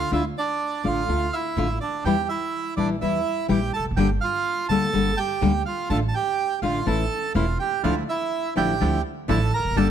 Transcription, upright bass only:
0.12 D2
0.85 A1
1.08 D2
1.56 A1
2.05 E2
2.77 A#1
3.02 E2
3.49 A#1
3.79 E1
3.85 F1
3.91 F#1
3.97 G1
4.69 D2
4.94 G1
5.42 D2
5.90 A1
6.62 A1
6.86 A1
7.35 E1
7.84 D2
8.56 A1
8.81 D2
9.29 A1
9.59 E1
9.65 F1
9.71 F#1
9.77 G1

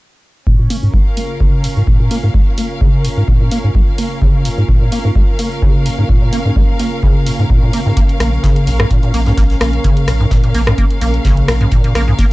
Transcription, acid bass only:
0.47 A#2
0.59 A#2
0.70 A#3
0.83 G#2
0.94 G#3
1.17 A#3
1.41 C#3
1.64 A#2
1.76 G#2
1.87 A#2
2.00 A#2
2.11 A#3
2.23 G#2
2.34 G#3
2.58 A#3
2.81 C#3
3.04 A#2
3.17 G#2
3.28 A#2
3.41 A#2
3.52 A#3
3.64 G#2
3.75 G#3
3.98 A#3
4.22 C#3
4.45 A#2
4.58 G#2
4.69 A#2
4.81 A#2
4.92 A#3
5.05 G#2
5.16 G#3
5.39 A#3
5.62 C#3
5.86 A#2
5.98 G#2
6.09 A#2
6.22 A#2
6.33 A#3
6.45 G#2
6.56 G#3
6.80 A#3
7.03 C#3
7.27 A#2
7.39 G#2
7.50 A#2
7.62 A#2
7.73 A#3
7.86 G#2
7.97 A#3
8.20 A#3
8.44 C#3
8.67 A#2
8.80 G#2
8.91 A#2
9.03 A#2
9.14 A#3
9.27 G#2
9.37 A#3
9.61 A#3
9.84 C#3
10.08 A#2
10.20 G#2
10.31 A#2
10.44 A#2
10.55 A#3
10.67 G#2
10.78 A#3
11.02 A#3
11.25 C#3
11.48 A#2
11.61 G#2
11.72 A#2
11.84 A#2
11.95 A#3
12.08 G#2
12.19 A#3

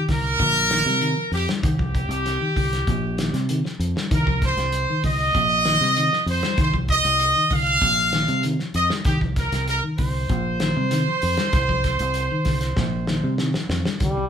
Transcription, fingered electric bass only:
0.09 C2
0.40 A#1
0.86 C3
1.32 F2
1.64 C2
2.09 C2
2.56 C2
2.87 A#1
3.33 C3
3.79 F2
4.11 C2
4.57 C2
5.04 C2
5.35 A#1
5.81 C3
6.26 F2
6.58 C2
7.05 C2
7.51 C2
7.81 A#1
8.28 C3
8.75 F2
9.05 C2
9.52 C2
9.99 C2
10.29 A#1
10.77 C3
11.23 F2
11.53 C2
12.00 C2
12.46 C2
12.77 A#1
13.24 C3
13.69 F2
14.01 C2

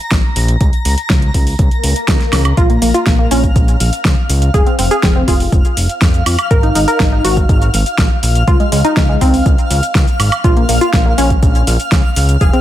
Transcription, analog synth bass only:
0.11 A#1
0.36 A#1
0.61 C#2
0.85 C#2
1.10 C#2
1.34 C#2
1.59 C#2
1.84 C#2
2.08 C#2
2.33 C#2
2.57 A#1
2.82 A#1
3.07 A#1
3.31 A#1
3.56 A#1
3.80 A#1
4.05 C#2
4.29 C#2
4.54 F1
4.79 F1
5.03 F1
5.28 F1
5.52 F1
5.77 F1
6.02 F2
6.26 F2
6.51 G#1
6.75 G#1
7.00 G#1
7.25 G#1
7.49 G#1
7.74 G#1
7.98 A#1
8.23 A#1
8.48 C#2
8.72 C#2
8.97 C#2
9.21 C#2
9.46 C#2
9.70 C#2
9.95 C#2
10.20 G#1
10.44 A#1
10.69 A#1
10.93 A#1
11.18 A#1
11.43 A#1
11.67 A#1
11.92 C#2
12.16 C#2
12.41 F1

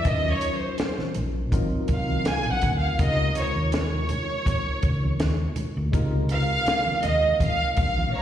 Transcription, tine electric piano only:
0.04 F#3 C#4 D#4 F4 A#4
1.51 F#3 C4 D#4 F4 A#4
2.99 C3 G#3 D#4 F4 A#4
5.92 C3 G#3 D#4 F4 A#4

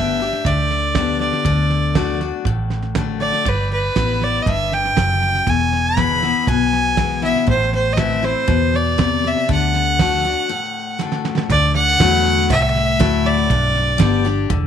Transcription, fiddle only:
Already playing: E5
0.46 D5
1.20 D5
3.21 D5
3.49 B4
3.73 B4
4.23 D5
4.42 D#5
4.48 E5
4.73 G5
5.50 G#5
5.98 B5
6.49 G#5
7.24 E5
7.49 C5
7.75 C5
7.93 D#5
7.99 E5
8.24 C5
8.75 D5
9.27 E5
9.53 F#5
11.51 D5
11.75 F#5
12.51 E5
13.27 D5

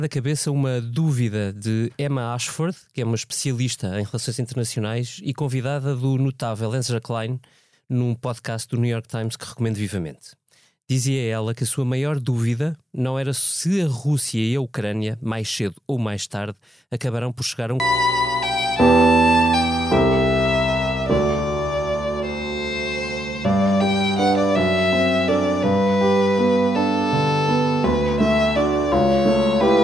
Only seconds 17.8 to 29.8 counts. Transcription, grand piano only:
Already playing: B1 D4 G4 B4
18.79 E2 B3 G4 B4
19.91 C2 C4 G4 A4
21.09 D2 A3 F#4 A4
23.45 G2
23.82 G3
24.19 D4 B4
24.56 F#2
24.93 C4
25.28 D4 A4
25.64 G2
26.01 G4
26.38 B3
26.75 D4
27.13 D3
27.49 B3
27.84 D2
28.20 A3
28.56 D4 F#4
28.92 C#2
29.25 A3
29.61 E4 G4

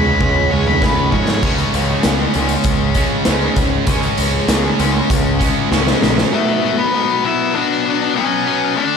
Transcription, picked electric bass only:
Already playing: C#2
0.21 C#2
0.53 C#2
0.82 C#2
1.12 G#2
1.43 C#2
1.74 C#2
2.05 C#2
2.35 C#2
2.65 C#2
3.27 C#2
3.57 C#2
3.87 C#2
4.18 C#2
4.49 C#2
4.80 C#2
5.10 C#2
5.72 C#2
6.03 A#1

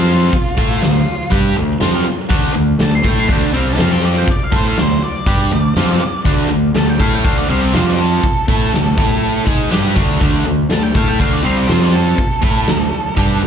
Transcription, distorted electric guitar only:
Already playing: F3 C4 F4
0.33 muted distorted electric guitar stroke
0.57 A3 E4 A4
0.82 D3 A3
1.30 G3 D4 G4
1.56 D3 A3
1.80 F3 C4 F4
2.05 muted distorted electric guitar stroke
2.29 D3 A3 D4
2.53 D3 A3
2.79 D3 A3
3.04 A3 E4 A4
3.28 D3 A3 D4
3.53 C3 G3 C4
3.77 F3 C4 F4
4.28 muted distorted electric guitar stroke
4.52 A3 E4 A4
4.77 D3 A3
5.27 G3 D4 G4
5.52 D3 A3
5.77 F3 C4 F4
6.01 muted distorted electric guitar stroke
6.25 D3 A3 D4
6.50 D3 A3
6.75 D3 A3
6.99 A3 E4 A4
7.25 D3 A3 D4
7.49 C3 G3 C4
7.73 F3 C4 F4
8.23 muted distorted electric guitar stroke
8.48 A3 E4 A4
8.72 D3 A3
8.97 A3 E4 A4
9.46 G#3 D#4 G#4
9.71 G3 D4 G4
9.96 D3 A3 D4
10.21 D3 A3 D4
10.46 D3 A3
10.70 D3 A3
10.94 A3 E4 A4
11.19 D3 A3 D4
11.43 C3 G3 C4
11.68 F3 C4 F4
12.17 muted distorted electric guitar stroke
12.41 A3 E4 A4
12.68 D3 A3
13.17 G3 D4 G4
13.42 D3 A3

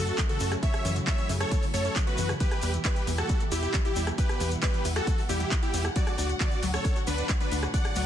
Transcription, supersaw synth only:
Already playing: F#4 A4
0.29 F#4 A4
0.63 C#5 E5
1.07 C#5 E5
1.40 A4 C#5
1.74 A4 C#5
2.07 F#4 B4
2.40 G4 B4
2.85 G4 B4
3.18 F#4 A4
3.52 E4 G4
3.85 E4 G4
4.18 G4 B4
4.62 G4 B4
4.96 F#4 A4
5.29 E4 G4
5.62 E4 G4
5.96 F#4 D5
6.40 F#4 D5
6.74 A4 C#5
7.07 D4 B4
7.41 D4 B4
7.74 D5 F#5

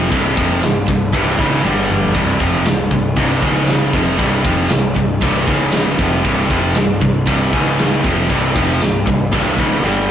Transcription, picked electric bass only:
0.12 C1
0.37 F1
0.63 C1
0.88 C1
1.14 C1
1.39 C#1
1.65 G1
2.15 C1
2.40 F1
2.66 C1
2.92 C1
3.17 C1
3.43 C#1
3.93 F1
4.19 C1
4.45 F1
4.71 C1
4.97 C1
5.23 C1
5.47 C#1
5.99 F1
6.25 C1
6.50 F1
6.77 C1
7.02 C1
7.27 C1
7.53 C#1
8.04 F1
8.30 C1
8.56 F1
8.82 C1
9.07 C1
9.33 C1
9.59 C#1
9.84 G1

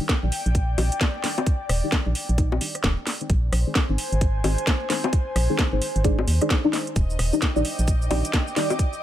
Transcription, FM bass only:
0.23 A#1
0.46 A#1
0.78 A#1
1.69 D#1
2.06 A#1
2.29 A#1
2.84 D#1
3.30 A#1
3.52 A#1
3.89 G#1
4.12 G#1
4.44 G#1
5.36 A#1
5.73 G#1
5.96 G#1
6.28 D#2
6.96 D#1
7.19 D#1
7.56 A#1
7.79 A#1
8.11 A#1

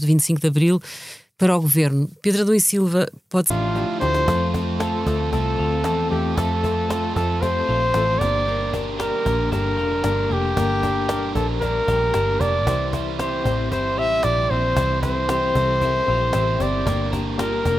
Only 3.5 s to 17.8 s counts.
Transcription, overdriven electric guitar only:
3.50 A3 D4 E4 A4
3.74 D3 F3 A3 D4 E4 A4
4.01 A3 D4 E4 A4
4.26 F3 A3 C4 F4 A4
4.53 C4 F4 A4
4.80 F3 A3 C4 F4 A4
5.06 C4 F4 A4
5.31 A3 C4 F4 A4
5.85 F3 A3 C4 F4 A4
6.10 C4 F4 A4
6.37 F3 A3 C4 F4 A4
6.64 C4 F4 A4
6.90 F3 A3 C4 F4 A4
7.16 C4 F4 A4
7.43 A3 C4 F4 A4
7.94 F3 A3 C4 F4 A4
8.21 D4 G4 A#4
8.46 G3 D4 G4 A#4
8.74 D4 G4 A#4
9.00 G3 D4 G4 A#4
9.27 D4 G4 A#4
9.52 G3 D4 G4 A#4
10.05 G3 D4 G4 A#4
10.31 D4 G4 A#4
10.58 G3 D4 G4 A#4
10.84 D4 G4 A#4
11.11 G3 D4 G4 A#4
11.36 D4 G4 A#4
11.62 G3 D4 G4 A#4
12.14 G3 D4 G4 A#4
12.39 D4 G4 A#4
12.66 C3 E3 G3 C4 E4 C5
12.92 G3 C4 E4 C5
13.18 C3 E3 G3 C4 E4 C5
13.44 G3 C4 E4 C5
13.71 G3 C4 E4 C5
14.23 C3 E3 G3 C4 E4 C5
14.50 G3 C4 E4 C5
14.77 C3 E3 G3 C4 E4 C5
15.05 G3 C4 E4 C5
15.31 C3 E3 G3 C4 E4 C5
15.57 G3 C4 E4 C5
15.83 G3 C4 E4 C5
16.35 C3 E3 G3 C4 E4 C5
16.61 G3 C4 E4 C5
16.86 G3 D4 G4 A#4
17.11 D4 G4 A#4
17.38 G3 D4 G4 A#4
17.64 D4 G4 A#4

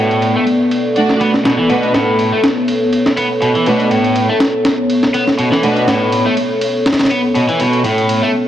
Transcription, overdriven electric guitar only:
Already playing: A2
0.36 A3
1.21 B3
1.45 B2
1.58 E3
1.70 B2
1.95 A2
2.32 A3
3.18 B3
3.42 B2
3.55 E3
3.67 B2
3.91 A2
4.29 A3
5.14 B3
5.39 B2
5.52 E3
5.63 B2
5.88 A2
6.26 A3
7.11 B3
7.36 B2
7.49 E3
7.60 B2
7.85 A2
8.23 A3

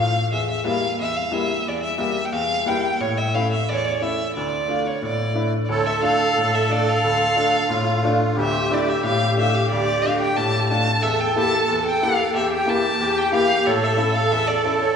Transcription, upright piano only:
Already playing: A2 F3 A3 F4
0.32 E2
0.64 G3 A#3 E4
0.99 E2
1.31 G3 A#3 E4
1.67 E2
1.98 G3 A#3 G4
2.32 E2
2.66 G3 A#3 E4
3.00 A2
3.35 A3 C#4 E4
3.69 E2
4.00 A3 C#4 E4
4.37 D2
4.68 A3 D4 F4
5.02 A2
5.34 A3 D4 E4
5.69 D2
6.01 A3 D4 F4
6.37 A2
6.69 A3 D4 F4
7.04 D2
7.36 A3 D4 F4
7.69 A2
8.03 A3 D4 F4
8.37 D2
8.70 A3 D4 E4
9.03 A2
9.37 A3 D4 F4
9.72 D2
10.05 A3 D4 F4
10.38 A2
10.70 A3 D4 F4
11.03 E2
11.36 A#3 E4 G4
11.68 E2
12.02 A#3 E4 G4
12.34 E2
12.66 A#3 E4 G4
13.00 E2
13.32 A#3 E4 G4
13.67 A2
13.97 C#4 E4 A4
14.31 E2
14.64 C#4 E4 A4

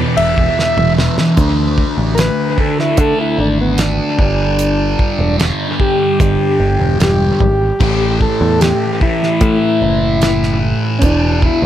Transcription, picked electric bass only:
0.18 E1
0.77 E1
1.37 D2
1.98 A1
2.98 D3
3.38 G#1
4.19 G1
5.19 E1
6.20 G1
6.60 G1
6.80 E1
7.00 E1
7.40 G#1
7.80 A1
8.41 E2
9.41 A2
9.82 F#1
11.02 E1
11.62 D2

